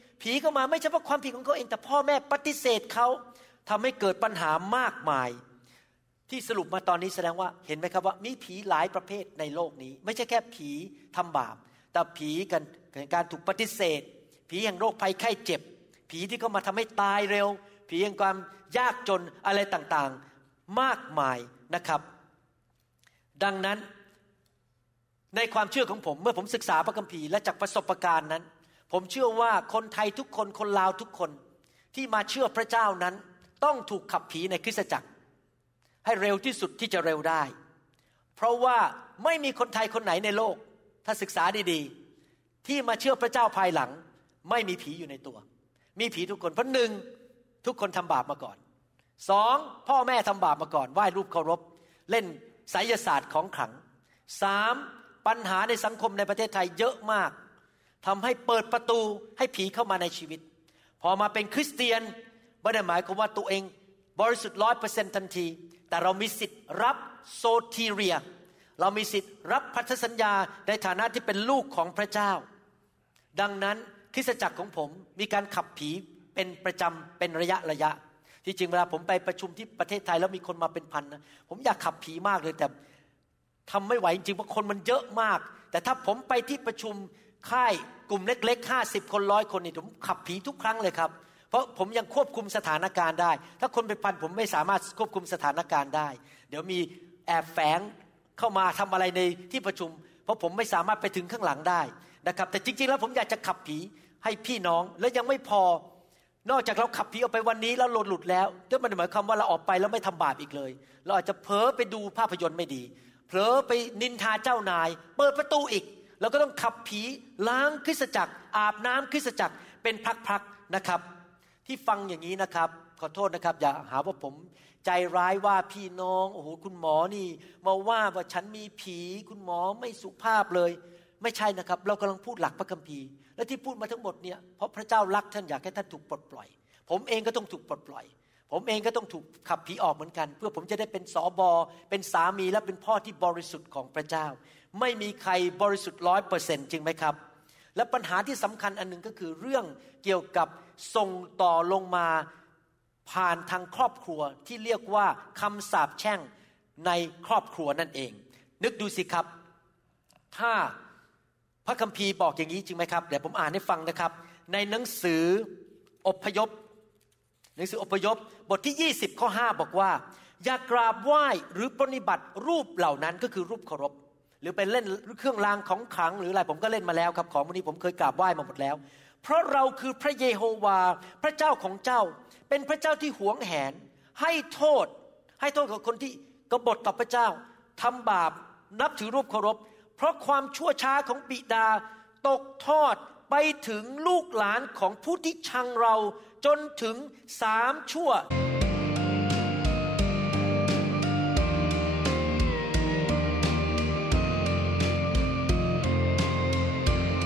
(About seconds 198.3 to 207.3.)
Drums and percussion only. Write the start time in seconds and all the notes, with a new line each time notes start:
198.61 kick, ride
198.96 ride
199.30 snare, ride
199.65 kick, snare, ride
199.99 kick, ride
200.33 ride
200.68 snare, ride
201.02 ride
201.37 kick, ride
201.71 ride
202.05 snare, ride
202.40 kick, ride
202.74 kick, ride
203.09 ride
203.43 snare, ride
203.78 ride
204.12 kick, ride
204.46 ride
204.80 snare, ride
205.15 kick, snare, ride
205.49 kick, ride
205.84 ride
206.18 snare, ride
206.53 ride
206.87 kick, ride
207.21 ride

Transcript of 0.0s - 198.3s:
ผีเข้ามาไม่ใช่เพราะความผิดของเขาเองแต่พ่อแม่ปฏิเสธเขาทำให้เกิดปัญหามากมายที่สรุปมาตอนนี้แสดงว่าเห็นไหมครับว่า มีผีหลายประเภทในโลกนี้ ไม่ใช่แค่ผีทำบาปแต่ผีกันการถูกปฏิเสธผีแห่งโรคภัยไข้เจ็บผีที่เข้ามาทำให้ตายเร็วผีแห่งความยากจนอะไรต่างๆ มากมายนะครับดังนั้นในความเชื่อของผมเมื่อผมศึกษาพระคัมภีร์และจากประสบการณ์นั้นผมเชื่อว่าคนไทยทุกคนคนลาวทุกคนที่มาเชื่อพระเจ้านั้นต้องถูกขับผีในคริสตจักรให้เร็วที่สุดที่จะเร็วได้เพราะว่าไม่มีคนไทยคนไหนในโลกถ้าศึกษาดีๆ ที่มาเชื่อพระเจ้าภายหลังไม่มีผีอยู่ในตัวมีผีทุกคนเพราะหนึ่งทุกคนทำบาปมาก่อนสองพ่อแม่ทำบาปมาก่อนไหว้รูปเคารพเล่นไสยศาสตร์ของขลังสามปัญหาในสังคมในประเทศไทยเยอะมากทำให้เปิดประตูให้ผีเข้ามาในชีวิตพอมาเป็นคริสเตียนไม่ได้หมายความว่าตัวเองบริสุทธิ์ร้อยเปอร์เซ็นต์ทันทีแต่เรามีสิทธิ์รับโซทีเรียเรามีสิทธิ์รับพันธสัญญาในฐานะที่เป็นลูกของพระเจ้าดังนั้นคริสตจักรของผมมีการขับผีเป็นประจำเป็นระยะระยะที่จริงเวลาผมไปประชุมที่ประเทศไทยแล้วมีคนมาเป็นพันนะผมอยากขับผีมากเลยแต่ทำไม่ไหวจริงเพราะคนมันเยอะมากแต่ถ้าผมไปที่ประชุมค่ายกลุ่มเล็กๆห้าสิบคนร้อยคนนี่ผมขับผีทุกครั้งเลยครับเพราะผมยังควบคุมสถานการณ์ได้ ถ้าคนเป็นพันผมไม่สามารถควบคุมสถานการณ์ได้เดี๋ยวมีแอบแฝงเข้ามาทำอะไรในที่ประชุมเพราะผมไม่สามารถไปถึงข้างหลังได้นะครับ แต่จริงๆแล้วผมอยากจะขับผีให้พี่น้องและยังไม่พอนอกจากเราขับผีออกไปวันนี้แล้วหลุดหลุดแล้วก็มันหมายความว่าเราออกไปแล้วไม่ทำบาปอีกเลยเราอาจจะเผลอไปดูภาพยนตร์ไม่ดีเผลอไปนินทาเจ้านาย เปิดประตูอีกเราก็ต้องขับผีล้างคริสตจักร อาบน้ำคริสตจักรเป็นพักๆนะครับที่ฟังอย่างนี้นะครับขอโทษนะครับ อย่าหาว่าผมใจร้ายว่าพี่น้องโอ้โหคุณหมอนี่มาว่าว่าฉันมีผีคุณหมอไม่สุภาพเลยไม่ใช่นะครับ เรากำลังพูดหลักพระคัมภีร์และที่พูดมาทั้งหมดเนี่ยเพราะพระเจ้ารักท่านอยากให้ท่านถูกปลดปล่อยผมเองก็ต้องถูกปลดปล่อยผมเองก็ต้องถูกขับผีออกเหมือนกัน เพื่อผมจะได้เป็นสอบอเป็นสามีและเป็นพ่อที่บริสุทธิ์ของพระเจ้าไม่มีใครบริสุทธิ์ร้อยเปอร์เซ็นต์จริงไหมครับและปัญหาที่สำคัญอันหนึ่งก็คือเรื่องเกี่ยวกับส่งต่อลงมาผ่านทางครอบครัวที่เรียกว่าคำสาปแช่งในครอบครัวนั่นเองนึกดูสิครับถ้าพระคัมภีร์บอกอย่างนี้จริงไหมครับเดี๋ยวผมอ่านให้ฟังนะครับในหนังสืออพยพหนังสืออพยพ บทที่ 20ข้อ5บอกว่า อย่ากราบไหว้หรือปฏิบัติรูปเหล่านั้นก็คือรูปเคารพหรือไปเล่นเครื่องรางของขลังหรืออะไรผมก็เล่นมาแล้วครับ ของวันนี้ผมเคยกราบไหว้มาหมดแล้วเพราะเราคือพระเยโฮวาพระเจ้าของเจ้าเป็นพระเจ้าที่หวงแหนให้โทษให้โทษกับคนที่กบฏต่อพระเจ้าทำบาปนับถือรูปเคารพเพราะความชั่วช้าของบิดาตกทอดไปถึงลูกหลานของผู้ที่ชังเราจนถึงสามชั่ว